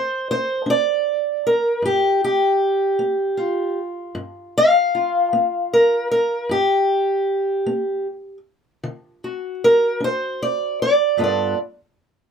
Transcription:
Already playing: D3 C5
0.31 C5
0.66 D4
0.70 D5
1.47 A#4
1.82 G2 G4
2.24 G4
2.99 B3
3.37 F4
4.15 G2
4.58 F5
4.95 F4
5.33 B3
5.73 A#4
6.11 A#4
6.49 G2 G4
7.66 B3
8.84 D3
9.24 F#4
9.64 A#4
10.00 D4 C5
10.42 D5
10.82 D5
11.17 G2 B3 F4 A4
11.24 D5

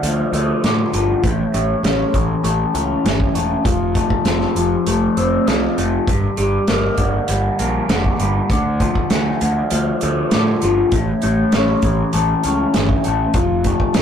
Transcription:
Already playing: D3 A3
0.03 D2 F3, closed hi-hat
0.33 D2 A3, closed hi-hat
0.64 A2 D3, snare, closed hi-hat
0.94 G1 F3, closed hi-hat
1.23 A1 A2, kick, closed hi-hat
1.54 A1 A3, closed hi-hat
1.83 A1 C#4, snare, closed hi-hat
2.14 A1 E3, kick, closed hi-hat
2.44 A1 A3, closed hi-hat
2.74 C#2 C#4, closed hi-hat
3.05 G1 E3, snare, closed hi-hat
3.20 kick
3.35 E1 A3, closed hi-hat
3.65 F1 F3, kick, closed hi-hat
3.95 A3, kick, closed hi-hat
4.10 kick
4.25 F1 C4, snare, closed hi-hat
4.41 snare
4.55 F1 F3, closed hi-hat
4.87 F1 A3, closed hi-hat
5.17 F1 C4, closed hi-hat
5.47 C2 F3, snare, closed hi-hat
5.78 F1 A3, closed hi-hat
6.08 G1 G2, kick, closed hi-hat
6.37 G1 G3, closed hi-hat
6.68 G1 A#3, snare, closed hi-hat
6.97 G1 D3, kick, closed hi-hat
7.28 G1 G3, closed hi-hat
7.59 A#1 A#3, closed hi-hat
7.89 F1 D3, snare, closed hi-hat
8.04 kick
8.20 G1 G3, closed hi-hat
8.50 D2 D3, kick, closed hi-hat
8.80 F3, kick, closed hi-hat
8.95 kick
9.10 D2 A3, snare, closed hi-hat
9.41 D2 D3, closed hi-hat
9.71 D2 F3, closed hi-hat
10.01 D2 A3, closed hi-hat
10.31 A2 D3, snare, closed hi-hat
10.62 G1 F3, closed hi-hat
10.92 A1 A2, kick, closed hi-hat
11.22 A1 A3, closed hi-hat
11.52 A1 C#4, snare, closed hi-hat
11.82 A1 E3, kick, closed hi-hat
12.13 A1 A3, closed hi-hat
12.43 C#2 C#4, closed hi-hat
12.74 G1 E3, snare, closed hi-hat
12.89 kick
13.04 A1 A3, closed hi-hat
13.34 F1 F3, kick, closed hi-hat
13.64 A3, kick, closed hi-hat
13.80 kick
13.94 F1 C4, snare, closed hi-hat

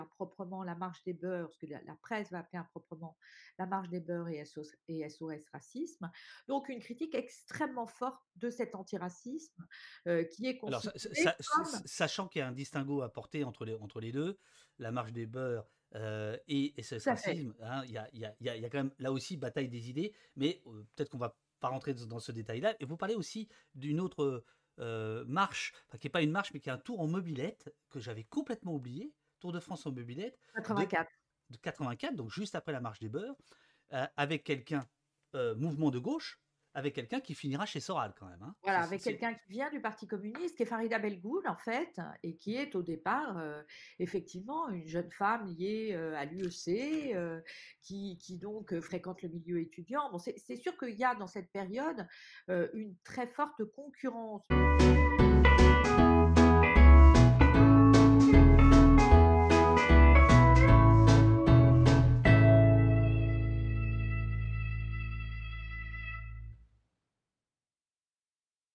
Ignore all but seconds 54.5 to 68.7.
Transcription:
Already playing: D2 D3 F#3 B3 D4 F#4 A4 B4
54.79 D3 F#3 B3 F#4 A4, snare, hi-hat pedal
55.18 C#2 D3 F#3 B3 F#4 A4, brush sweep
55.45 D4 B4
55.58 D2 D3 F#3 B3 D4 F#4 A4 B4, snare, hi-hat pedal
55.84 B3 G#4, snare
55.97 E2 E3 B3 E4 G#4, brush sweep
56.36 E3 B3 E4 G#4, snare, hi-hat pedal
56.63 D4 B4
56.75 C#2 E3 B3 E4 G#4 C#5, brush sweep
57.14 B1 E3 B3 E4 G#4, snare, hi-hat pedal
57.40 D4 B4, kick
57.54 A1 C#3 E3 A3 C#4 A4, brush sweep
57.93 C#3 E3 A3 C#4 A4, snare, hi-hat pedal
58.19 snare
58.30 E1 C#3 E3 A3 C#4 G#4 A4, brush sweep
58.59 C#4 A4
58.71 C#3 E3 A3 C#4 A4, snare, hi-hat pedal
58.98 B3 G#4, snare
59.11 E2 E3 B3 E4 G#4, brush sweep
59.50 E3 B3 E4 G#4, snare, hi-hat pedal
59.76 D4 B4, snare
59.89 C#2 E3 B3 E4 G#4, brush sweep
60.15 E4 C#5
60.29 B1 E3 B3 E4 G#4 B4, snare, hi-hat pedal
60.55 E4 C#5, snare
60.67 A1 C#3 E3 A3 C#4 A4, brush sweep
61.07 C#3 E3 A3 C#4 A4, snare, hi-hat pedal
61.46 E1 C#3 E3 A3 C#4 A4, brush sweep
61.86 C#3 E3 A3 C#4 A4, snare, hi-hat pedal
62.25 A1 A2 C#3 E3 A3 C#4 A4 E5

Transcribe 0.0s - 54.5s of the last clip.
improprement la marche des beurs, ce que la, presse va appeler improprement la marche des beurs et SOS, et SOS racisme, donc une critique extrêmement forte de cet antiracisme qui est comme... Sachant qu'il y a un distinguo à porter entre les, entre les deux, la marche des beurs et, et, ce racisme, hein, il y, a, y, a, y, a, quand même là aussi bataille des idées, mais peut-être qu'on va pas rentrer dans ce détail-là. Et vous parlez aussi d'une autre marche, qui n'est pas une marche, mais qui est un tour en mobilette, que j'avais complètement oublié, Tour de France en mobilette. 84. De, 84, donc juste après la marche des beurs, avec quelqu'un, mouvement de gauche, avec quelqu'un qui finira chez Soral quand même. Hein. Voilà, avec quelqu'un qui vient du Parti communiste, qui est Farida Belgoul en fait, et qui est au départ euh, effectivement une jeune femme liée euh, à l'UEC, euh, qui, qui, donc fréquente le milieu étudiant. Bon, c'est sûr qu'il y a dans cette période une très forte concurrence,